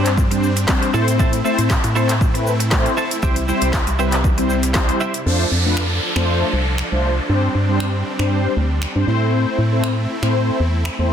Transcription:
Already playing: fm bass G2, analog polysynth G3 C4 D4 C5, supersaw synth G3 C4 D4, clean electric guitar D4
0.05 muted clean electric guitar stroke, clap, closed hi-hat, shaker
0.17 muted clean electric guitar stroke, kick, shaker
0.31 analog polysynth G3 C4 D4 C5, muted clean electric guitar stroke, closed hi-hat, shaker
0.43 shaker
0.56 muted clean electric guitar stroke, closed hi-hat, shaker
0.68 analog polysynth G3 C4 D4 C5, muted clean electric guitar stroke, kick, snare, clap, shaker
0.82 muted clean electric guitar stroke, closed hi-hat, shaker
0.94 fm bass A2, analog polysynth A3 C4 E4 C5, supersaw synth A3 E4, clean electric guitar E4 A4 C5, shaker
1.07 muted clean electric guitar stroke, closed hi-hat, shaker
1.19 clean electric guitar E4 A4 C5, kick, shaker
1.33 muted clean electric guitar stroke, closed hi-hat, shaker
1.44 analog polysynth A3 C4 E4 C5, clean electric guitar E4 A4 C5, shaker
1.58 fm bass A2, clean electric guitar E4 A4 C5, closed hi-hat, shaker
1.70 muted clean electric guitar stroke, kick, snare, clap, shaker
1.84 fm bass A2, muted clean electric guitar stroke, closed hi-hat, shaker
1.95 analog polysynth A3 C4 E4 C5, clean electric guitar E4 A4 C5, shaker
2.09 muted clean electric guitar stroke, clap, closed hi-hat, shaker
2.21 muted clean electric guitar stroke, kick, shaker
2.34 analog polysynth A3 C4 E4 B4, muted clean electric guitar stroke, closed hi-hat, shaker
2.47 shaker
2.60 muted clean electric guitar stroke, closed hi-hat, shaker
2.71 analog polysynth A3 C4 E4 C5, muted clean electric guitar stroke, kick, snare, clap, shaker
2.85 muted clean electric guitar stroke, closed hi-hat, shaker
2.97 clean electric guitar E4 A4 C5, shaker
3.11 muted clean electric guitar stroke, closed hi-hat, shaker
3.23 fm bass C2, supersaw synth C3 G3, analog polysynth G3 C4 E4 C5, clean electric guitar E4 G4 C5, kick, shaker
3.36 muted clean electric guitar stroke, closed hi-hat, shaker
3.48 analog polysynth G3 C4 E4 C5, clean electric guitar E4 G4 C5, shaker
3.61 fm bass C2, clean electric guitar E4 G4 C5, closed hi-hat, shaker
3.73 muted clean electric guitar stroke, kick, snare, clap, shaker
3.87 fm bass C2, muted clean electric guitar stroke, closed hi-hat, shaker
3.99 analog polysynth G3 C4 E4 B4, clean electric guitar E4 G4 C5, shaker
4.12 muted clean electric guitar stroke, clap, closed hi-hat, shaker
4.24 muted clean electric guitar stroke, kick, shaker
4.38 analog polysynth G3 C4 E4 C5, muted clean electric guitar stroke, closed hi-hat, shaker
4.50 shaker
4.63 muted clean electric guitar stroke, closed hi-hat, shaker
4.74 analog polysynth G3 C4 E4 C5, muted clean electric guitar stroke, kick, snare, clap, shaker
4.89 muted clean electric guitar stroke, closed hi-hat, shaker
5.00 clean electric guitar E4 G4 C5, shaker
5.14 muted clean electric guitar stroke, closed hi-hat, shaker
5.26 fm bass F2, supersaw synth F3 D4 A4, analog polysynth A3 D4 F4 C5, downlifter
5.51 fm bass F2
5.65 analog polysynth A3 D4 F4 B4
5.77 finger snap
6.02 analog polysynth F4 C5
6.16 fm bass F2, analog polysynth A3 D4 F4 C5, finger snap
6.53 fm bass C2
6.78 finger snap
6.92 fm bass C2, analog polysynth A3 D4 F4 C5
7.29 fm bass G2, analog polysynth G3 C4 D4 C5, supersaw synth G3 C4
7.55 fm bass G2
7.68 analog polysynth G3 C4 D4 C5
7.80 finger snap
8.06 analog polysynth D4 C5
8.19 fm bass G2, analog polysynth G3 C4 D4 C5, finger snap
8.57 fm bass D2
8.82 finger snap
8.95 fm bass G2, analog polysynth G3 C4 D4 C5
9.07 fm bass A2, analog polysynth A3 C4 E4 C5, supersaw synth A3 C4 E4
9.58 fm bass A2
9.72 analog polysynth A3 C4 E4 C5
9.84 finger snap
10.09 analog polysynth E4 C5
10.23 fm bass A2, analog polysynth A3 C4 E4 C5, finger snap
10.60 fm bass E2
10.85 finger snap
10.99 fm bass E2, analog polysynth A3 C4 E4 C5

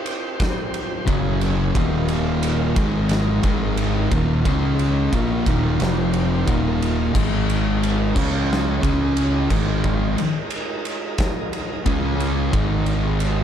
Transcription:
Already playing: tonewheel organ C4 G4 C5
0.06 ride
0.40 kick, snare, ride
0.74 ride
1.06 fingered electric bass F#1, distorted electric guitar F#2 C#3 F#3, tonewheel organ F#3 C#4 G#4, kick, ride
1.41 ride
1.75 fingered electric bass D#1, distorted electric guitar D#2 A#2 D#3, tonewheel organ A#3 F4, kick, ride
1.79 tonewheel organ D#3
2.08 ride
2.43 ride
2.76 fingered electric bass G#1, distorted electric guitar G#2 D#3 G#3, tonewheel organ G#3 D#4 A#4, kick, ride
3.09 snare, ride
3.43 fingered electric bass G#1, distorted electric guitar G#2 D#3 G#3, kick, ride
3.77 ride
4.12 fingered electric bass D#1, distorted electric guitar D#2 A#2 D#3, tonewheel organ D#3 F4, kick, ride
4.16 tonewheel organ A#3
4.45 fingered electric bass C#2, distorted electric guitar C#3 G#3 C#4, tonewheel organ C#3 G#3 D#4, kick, ride
4.79 ride
5.12 fingered electric bass A#1, distorted electric guitar A#2 F3 A#3, tonewheel organ D#3 A#3 F4, kick, ride
5.46 fingered electric bass D#1, distorted electric guitar D#2 A#2 D#3, kick, ride
5.80 fingered electric bass F1, distorted electric guitar F2 C3 F3, tonewheel organ F3 C4 G4, snare, ride
6.13 ride
6.47 fingered electric bass D#1, distorted electric guitar D#2 A#2 D#3, tonewheel organ D#3 A#3 F4, kick, ride
6.82 ride
7.14 fingered electric bass G#1, distorted electric guitar G#2 D#3 G#3, tonewheel organ G#3 D#4 A#4, kick, crash
7.50 ride
7.83 ride
8.14 fingered electric bass C#2, distorted electric guitar C#3 G#3 C#4, tonewheel organ C#4 G#4 D#5, kick, crash
8.53 snare
8.81 fingered electric bass C#2, distorted electric guitar C#3 G#3 C#4, kick, ride
9.17 ride
9.49 fingered electric bass G#1, distorted electric guitar G#2 D#3 G#3, tonewheel organ G#3 D#4 A#4, kick, crash
9.84 kick
10.18 ride
10.50 ride
10.85 ride
11.18 kick, snare, ride
11.53 ride
11.85 fingered electric bass C#2, distorted electric guitar C#3 G#3 C#4, tonewheel organ C#4 G#4 D#5, kick, ride
12.20 ride
12.52 fingered electric bass G#1, distorted electric guitar G#2 D#3 G#3, kick, ride
12.57 tonewheel organ G#3 D#4 A#4
12.86 ride
13.20 ride

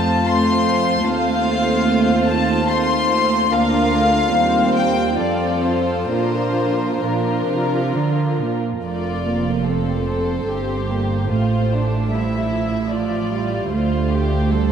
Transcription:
Already playing: cello section F2, viola section A3 C4, violin section F4 C5 A5
0.26 viola section A3 C4, violin section F4 C5 C6
1.06 cello section D#2, viola section A3 C4, violin section F4 C5 F5
2.28 violin section A5
2.69 viola section A3 C4, violin section F4 C5 C6
3.51 cello section D2, viola section A#3 D4, violin section F4 A#4 F5
3.91 viola section A3
4.33 cello section D#2, viola section G3 C4, violin section C4 C5
4.75 violin section G5
5.18 cello section F2, viola section F3 C4, violin section F4 A4 D5
5.63 violin section C5
6.09 cello section A#2, viola section F3 D4, violin section F4 A#4 C5
7.01 cello section A#2, viola section F3 D4, violin section F4 A#4
7.49 cello section C3
7.95 cello section D3
8.40 cello section A#2
8.85 double bass section F1, cello section F2, viola section A3, violin section F4 D5
9.26 viola section A#3
9.66 viola section C4, violin section A4 C5
10.07 violin section A4
10.48 double bass section G1, cello section G2, viola section C4, violin section G4
10.89 viola section A#3
11.29 double bass section A1, cello section A2, viola section A3, violin section F4 C5
11.73 violin section D4
12.10 viola section G3, violin section E4 E5
12.51 viola section F3
12.90 viola section F3, violin section F4 D5
13.32 viola section G3
13.71 cello section D2, double bass section D2, viola section A3, violin section F4 C5
14.11 violin section G4
14.51 viola section G3, violin section A4

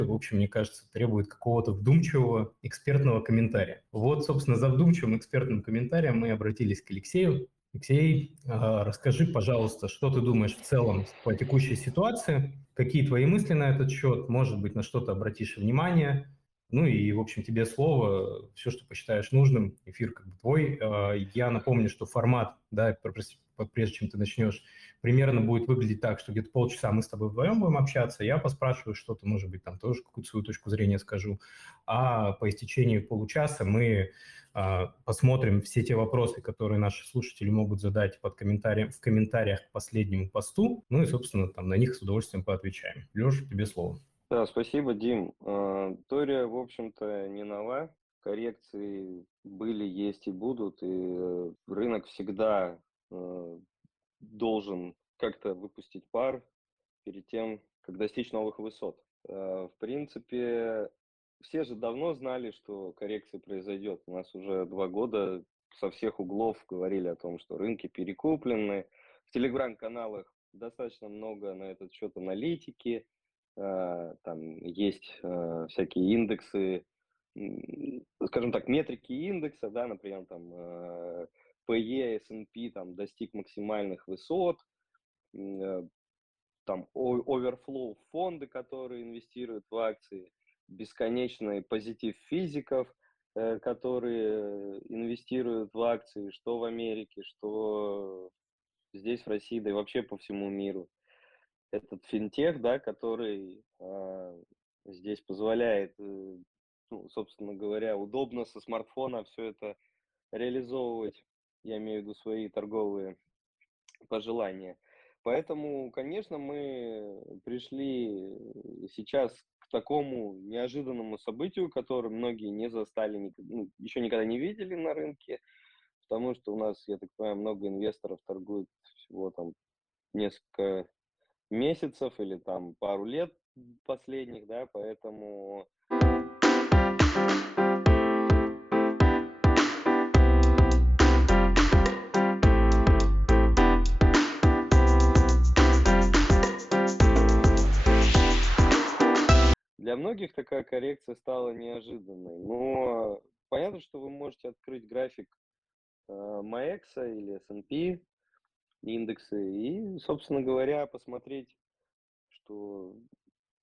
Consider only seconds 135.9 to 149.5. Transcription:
136.01 grand piano B3 C4 E4 G4, kick
136.43 grand piano B3 C4 E4 G4, cross-stick, snare
136.71 grand piano G3 C4 F4 G4, kick
137.00 kick, cross-stick, snare
137.15 grand piano G3 C4 F4 G4
137.29 snare
137.57 grand piano G3 C4 F4 G4
137.86 grand piano A3 C4 E4 G4, kick
138.30 grand piano A3 C4 E4 G4, kick
138.72 grand piano A3 C4 E4 G4
139.00 grand piano B3 D4 E4 G4, kick
139.44 grand piano B3 D4 E4 G4, kick
139.57 cross-stick, snare
139.85 grand piano B3 D4 E4 G4
140.14 sub bass C2, grand piano B3 C4 E4 G4, kick, closed hi-hat
140.43 closed hi-hat
140.58 sub bass B1, grand piano B3 C4 E4 G4, kick
140.72 closed hi-hat
141.00 sub bass C2, grand piano B3 C4 E4 G4, cross-stick, snare, closed hi-hat
141.28 sub bass F1, grand piano G3 C4 F4 G4, closed hi-hat
141.57 cross-stick, snare, closed hi-hat
141.72 sub bass F1, grand piano G3 C4 F4 G4, kick
141.86 cross-stick, closed hi-hat
142.14 grand piano G3 C4 F4 G4, closed hi-hat
142.42 sub bass A1, grand piano A3 C4 E4 G4, kick, closed hi-hat
142.72 closed hi-hat
142.86 sub bass G1, grand piano A3 C4 E4 G4, kick
143.00 closed hi-hat
143.28 sub bass A1, grand piano A3 C4 E4 G4, closed hi-hat
143.57 sub bass E1, grand piano B3 D4 E4 G4, closed hi-hat
143.86 closed hi-hat
144.01 sub bass E1, grand piano B3 D4 E4 G4, kick
144.14 cross-stick, snare, closed hi-hat
144.43 grand piano B3 D4 E4 G4, kick, closed hi-hat
144.71 sub bass C2, grand piano B3 C4 E4 G4, kick, closed hi-hat, shaker
144.87 shaker
145.00 closed hi-hat, shaker
145.15 sub bass B1, grand piano B3 C4 E4 G4, kick, shaker
145.29 closed hi-hat, shaker
145.44 shaker
145.57 sub bass C2, grand piano B3 C4 E4 G4, cross-stick, snare, closed hi-hat
145.73 shaker
145.85 sub bass F1, grand piano G3 C4 F4 G4, closed hi-hat, shaker
146.02 shaker
146.14 cross-stick, snare, closed hi-hat, shaker
146.29 sub bass F1, grand piano G3 C4 F4 G4, kick, shaker
146.43 cross-stick, closed hi-hat, shaker
146.59 shaker
146.71 grand piano G3 C4 F4 G4, closed hi-hat
146.88 shaker
147.00 sub bass A1, grand piano A3 C4 E4 G4, kick, closed hi-hat, noise sweep, shaker
147.16 high timbale, shaker
147.29 closed hi-hat, shaker
147.44 sub bass G1, grand piano A3 C4 E4 G4, kick, shaker
147.57 closed hi-hat, shaker
147.73 shaker
147.86 sub bass A1, grand piano A3 C4 E4 G4, closed hi-hat
148.02 shaker
148.14 sub bass E1, grand piano B3 D4 E4 G4, kick, closed hi-hat, shaker
148.30 shaker
148.43 closed hi-hat, shaker
148.58 sub bass E1, grand piano B3 D4 E4 G4, kick, shaker
148.72 cross-stick, snare, closed hi-hat, high timbale, shaker
148.87 shaker
149.00 grand piano B3 D4 E4 G4, closed hi-hat, high timbale
149.16 snare, shaker
149.29 sub bass C2, grand piano B3 C4 E4 G4, synth pluck E5, kick, closed hi-hat, downlifter, shaker
149.45 shaker

